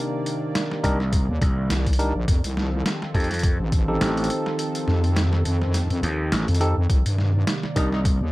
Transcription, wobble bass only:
1.29 1.39 D#2 loud
1.70 2.13 C2 loud
2.15 2.26 A#1 loud
2.28 2.42 F2 loud
2.44 2.84 C2 loud
3.60 3.99 A1 loud
4.88 5.43 F2 loud
5.45 5.88 F2 loud
5.90 6.01 F2 loud
6.48 6.74 F2 loud
6.77 6.88 F2 loud
6.90 7.03 C2 loud
7.06 7.45 G2 medium
8.21 8.31 D#2 loud

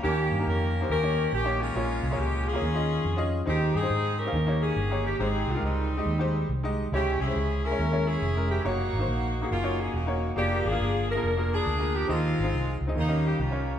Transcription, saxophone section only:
0.03 0.86 A#3 medium
0.03 0.48 C#4 medium
0.03 0.43 G4 medium
0.47 0.89 C#4 medium
0.47 0.89 G4 medium
0.47 0.89 A#4 medium
0.91 1.60 C#4 medium
0.91 1.33 G4 medium
0.91 1.30 A#4 loud
1.34 1.59 G4 medium
1.61 2.43 G#3 medium
1.61 2.43 C#4 medium
1.61 2.19 F4 medium
2.18 2.46 G4 medium
2.46 3.28 C#4 medium
2.46 3.29 F4 medium
2.46 3.32 G#4 medium
3.48 3.74 C4 medium
3.48 3.73 D#4 medium
3.48 3.74 G4 medium
3.75 4.29 C4 medium
3.75 4.29 D#4 medium
3.75 4.18 G#4 loud
4.18 4.59 C#4 medium
4.18 5.00 G4 medium
4.18 4.61 A#4 medium
4.60 5.15 C#4 medium
4.60 5.04 G#4 medium
5.06 5.19 G4 medium
5.20 5.63 C4 medium
5.20 5.63 D#4 medium
5.20 5.48 G#4 medium
5.49 5.63 F4 medium
5.64 6.46 G3 soft
5.64 6.45 C4 soft
5.64 6.46 D#4 medium
6.93 7.20 C#4 medium
6.93 7.19 E4 medium
6.93 7.19 G4 medium
7.20 7.62 C#4 medium
7.20 7.62 E4 medium
7.20 7.63 G#4 medium
7.63 8.05 C#4 medium
7.63 8.05 E4 medium
7.63 8.06 A#4 medium
8.06 8.60 C#4 medium
8.06 8.60 E4 medium
8.06 8.49 G#4 medium
8.50 8.63 G4 medium
8.65 9.47 A#3 medium
8.65 9.47 D#4 medium
8.65 9.47 F#4 medium
9.51 9.93 A#3 medium
9.51 10.33 C#4 medium
9.51 9.79 F4 medium
9.80 9.94 G#4 medium
9.94 10.34 A#3 medium
9.94 10.34 D#4 medium
9.94 10.30 F#4 medium
10.37 11.19 A#3 medium
10.37 10.64 D4 medium
10.37 10.63 G4 loud
10.65 11.08 D4 medium
10.65 11.09 G#4 loud
11.09 11.52 D4 medium
11.09 11.49 A#4 medium
11.53 12.06 D4 medium
11.53 11.96 G#4 medium
11.96 12.10 G4 medium
12.10 12.80 G#3 medium
12.10 12.80 C4 medium
12.10 12.74 F4 medium
12.97 13.78 G3 medium
12.97 13.39 A#3 medium
12.97 13.23 D#4 medium
13.26 13.39 G4 medium
13.40 13.78 A#3 medium
13.40 13.78 C#4 medium
13.40 13.76 F4 medium

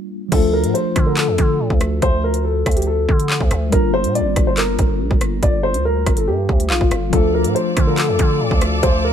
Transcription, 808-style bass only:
0.32 0.65 D2 loud
0.64 0.74 A2 loud
0.96 1.29 D3 loud
1.28 1.38 F2 loud
1.38 1.61 D3 loud
1.60 1.70 A2 loud
1.70 2.01 D2 loud
2.02 2.64 D2 loud
2.66 3.07 D2 loud
3.09 3.39 D3 loud
3.41 3.51 D2 loud
3.51 3.72 D2 loud
3.72 4.06 G1 loud
4.04 4.22 A#2 loud
4.20 4.35 G1 loud
4.36 4.77 G1 loud
4.79 5.02 G1 loud
5.00 5.10 A#1 loud
5.11 5.41 G1 loud
5.43 5.76 G1 loud
5.74 6.05 D2 loud
6.07 6.29 G1 loud
6.28 6.48 G2 loud
6.49 6.72 D2 loud
6.70 6.80 A#1 loud
6.81 6.91 G1 loud
6.92 7.12 G1 loud
7.13 7.46 D2 loud
7.45 7.55 A2 loud
7.77 8.10 D3 loud
8.09 8.19 F2 loud
8.19 8.42 D3 loud
8.40 8.51 A2 loud
8.51 8.82 D2 loud
8.83 9.12 D2 loud

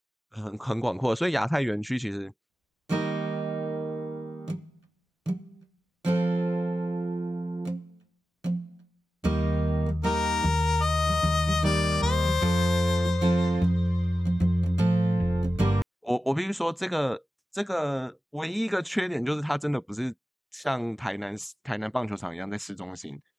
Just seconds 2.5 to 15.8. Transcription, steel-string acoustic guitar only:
2.89 4.46 D#3 medium
2.89 4.49 G3 medium
2.89 4.49 A#3 medium
2.89 4.50 D#4 medium
2.89 4.50 A#4 medium
4.48 4.82 D#3 soft
4.48 4.83 G3 medium
5.26 5.60 D#3 soft
5.26 5.62 G3 medium
6.05 7.64 F3 medium
6.05 7.65 C4 medium
6.05 7.66 F4 medium
6.05 7.67 A4 medium
7.65 7.99 F3 soft
7.65 8.00 C4 medium
8.44 8.78 F3 medium
8.44 8.79 C4 medium
9.24 9.85 D#3 medium
9.24 9.88 G3 medium
9.24 9.89 A#3 medium
9.24 9.88 D#4 medium
9.24 9.89 A#4 medium
9.86 10.02 D#3 soft
9.86 10.03 G3 soft
10.03 10.42 D#3 medium
10.03 10.44 G3 medium
10.03 10.44 A#3 medium
10.03 10.44 D#4 medium
10.03 10.44 A#4 medium
10.43 10.77 D#3 soft
10.43 10.78 G3 medium
11.07 11.21 D#3 soft
11.07 11.23 G3 soft
11.22 11.45 D#3 soft
11.22 11.47 G3 medium
11.47 11.62 D#3 soft
11.47 11.62 G3 medium
11.63 12.24 D#3 medium
11.63 12.26 G3 medium
11.63 12.27 A#3 medium
11.63 12.27 D#4 medium
11.63 12.27 A#4 medium
12.25 12.42 D#3 soft
12.25 12.41 G3 soft
12.41 13.04 F3 medium
12.41 13.05 C4 medium
12.41 13.06 F4 medium
12.41 13.06 A4 medium
13.05 13.20 F3 soft
13.05 13.21 C4 medium
13.21 13.61 F3 medium
13.21 13.62 C4 medium
13.21 13.62 F4 medium
13.21 13.62 A4 medium
13.62 13.95 F3 medium
13.62 13.96 C4 medium
14.25 14.39 F3 soft
14.25 14.40 C4 medium
14.40 14.62 F3 medium
14.40 14.65 C4 medium
14.63 14.77 F3 soft
14.63 14.78 C4 soft
14.78 15.42 F3 medium
14.78 15.43 C4 medium
14.78 15.44 F4 medium
14.78 15.44 A4 medium
15.43 15.59 F3 soft
15.43 15.59 C4 medium
15.59 15.82 G2 medium
15.59 15.82 D3 medium
15.59 15.82 G3 medium
15.59 15.82 A#3 medium
15.59 15.82 D4 medium
15.59 15.82 A#4 medium

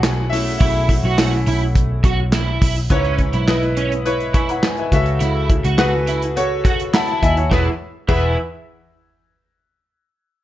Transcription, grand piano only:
0.00 0.31 A3 medium
0.00 0.32 C#4 medium
0.00 0.33 E4 medium
0.00 0.29 F#4 medium
0.00 2.92 G#4 medium
0.00 2.93 A4 medium
0.00 0.33 F#5 loud
0.00 2.93 G#5 loud
0.00 2.92 A5 loud
0.30 0.70 A3 medium
0.30 0.70 C#4 medium
0.30 0.59 E4 medium
0.30 0.57 E5 medium
0.58 1.17 E4 medium
0.58 2.28 E5 medium
1.17 1.43 A3 soft
1.17 1.44 C#4 soft
1.17 1.44 E4 medium
2.90 3.73 G#2 medium
2.90 3.45 E4 medium
2.90 3.45 B4 medium
2.90 3.45 C#5 medium
3.48 4.03 E4 medium
3.48 4.03 B4 medium
3.48 4.03 D#5 medium
4.05 4.60 E4 medium
4.05 4.34 B4 medium
4.05 4.35 C#5 medium
4.34 4.48 G#5 soft
4.34 4.48 C#6 medium
4.49 4.63 F#5 medium
4.49 4.63 B5 medium
4.64 4.77 D#5 medium
4.64 4.77 G#5 medium
4.78 5.05 B4 medium
4.78 4.92 E5 medium
4.92 5.75 C#3 medium
4.92 5.74 F#4 medium
4.92 5.75 A4 medium
4.92 5.75 E5 medium
5.78 6.33 F#4 medium
5.78 5.85 G#4 medium
5.78 6.33 B4 medium
5.85 6.35 A4 medium
6.36 6.91 F#4 medium
6.36 6.91 A4 medium
6.36 6.91 C#5 loud
6.93 7.07 F#5 soft
6.93 7.06 A5 medium
6.93 7.07 B5 medium
7.08 7.21 E5 medium
7.08 7.22 A5 medium
7.22 7.36 D#5 medium
7.22 7.49 E5 medium
7.22 7.36 G#5 medium
7.37 7.64 C#5 medium
7.37 7.64 F#5 medium
7.51 7.67 E2 medium
7.51 7.67 G#4 medium
7.51 7.67 B4 medium
7.51 7.67 E5 medium
8.08 8.35 E2 medium
8.08 8.35 G#4 medium
8.08 8.35 B4 medium
8.08 8.35 E5 loud

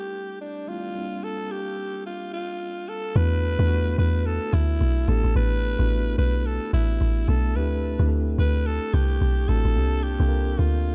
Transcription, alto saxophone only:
0.00 0.37 G4 loud
0.41 0.70 D4 medium
0.69 1.25 F4 loud
1.24 1.53 A4 loud
1.51 2.06 G4 loud
2.06 2.32 F4 medium
2.34 2.90 F4 loud
2.89 3.18 A4 loud
3.16 3.98 B4 loud
3.99 4.28 B4 loud
4.26 4.55 A4 loud
4.54 5.10 E4 loud
5.09 5.35 A4 loud
5.36 6.15 B4 loud
6.18 6.48 B4 loud
6.46 6.73 A4 loud
6.74 7.30 E4 medium
7.29 7.57 A4 loud
7.56 8.12 B4 loud
8.39 8.68 B4 loud
8.66 8.95 A4 loud
8.94 9.50 G4 loud
9.49 10.05 A4 loud
10.03 10.60 G4 loud
10.58 10.95 F4 medium

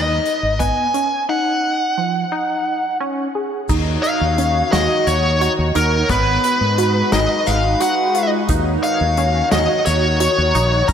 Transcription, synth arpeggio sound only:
0.00 0.45 D#4 medium
0.60 0.87 B3 medium
0.94 1.21 C#4 medium
1.29 1.82 D#4 medium
1.98 2.24 F3 medium
2.32 2.85 D#4 medium
3.00 3.27 C#4 medium
3.35 3.62 G#4 medium
3.69 4.23 D#4 medium
4.38 4.65 C#4 medium
4.72 5.26 F#4 medium
5.41 5.68 F#4 medium
5.75 6.02 D#4 medium
6.10 6.63 B3 medium
6.78 7.05 F#4 medium
7.12 7.66 D#4 medium
7.80 8.07 F#4 medium
8.15 8.42 F4 medium
8.49 9.03 D#4 medium
9.18 9.45 C#4 medium
9.52 10.06 F#4 medium
10.20 10.47 F#4 medium
10.55 10.82 D#4 medium
10.89 10.93 C#4 medium

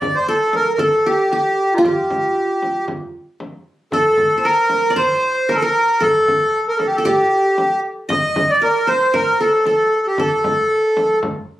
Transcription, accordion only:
0.00 0.16 D5 medium
0.15 0.27 C5 medium
0.28 0.55 A4 medium
0.55 0.72 A#4 medium
0.74 0.80 A#4 medium
0.82 1.08 A4 medium
1.09 1.33 G4 medium
1.35 1.74 G4 medium
1.73 1.78 D#4 medium
1.73 1.76 F4 medium
1.80 1.85 F4 medium
1.86 2.85 G4 medium
3.93 4.47 A4 medium
4.45 4.93 A#4 medium
4.97 5.51 C5 medium
5.49 5.57 A#4 medium
5.56 5.63 A4 medium
5.62 6.02 A#4 medium
6.01 6.65 A4 medium
6.68 6.78 A#4 medium
6.77 6.87 A4 medium
6.86 6.96 G4 medium
6.95 7.05 A4 medium
7.06 7.80 G4 medium
8.11 8.51 D#5 medium
8.50 8.63 D5 medium
8.63 8.89 A#4 medium
8.88 9.15 C5 medium
9.15 9.42 A#4 medium
9.40 9.65 A4 medium
9.66 10.07 A4 medium
10.07 10.20 G4 medium
10.20 11.19 A4 medium

